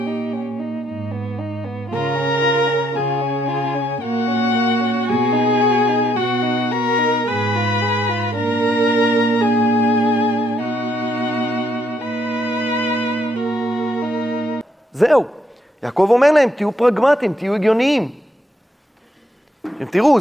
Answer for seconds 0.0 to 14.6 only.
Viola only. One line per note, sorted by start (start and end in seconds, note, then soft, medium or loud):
0.00 0.36 G4 medium
1.93 2.98 A#4 loud
2.97 4.02 G#4 medium
4.03 5.10 F#4 loud
5.09 6.18 G#4 loud
6.16 6.73 F#4 medium
6.71 7.29 A#4 loud
7.27 8.34 B4 loud
8.34 9.43 A#4 loud
9.41 10.61 G#4 loud
10.59 12.01 F#4 medium
12.01 13.38 B4 loud
13.37 14.61 A#4 medium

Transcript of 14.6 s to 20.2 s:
זהו. יעקב אומר להם, תהיו פרגמטיים, תהיו הגיוניים. תראו,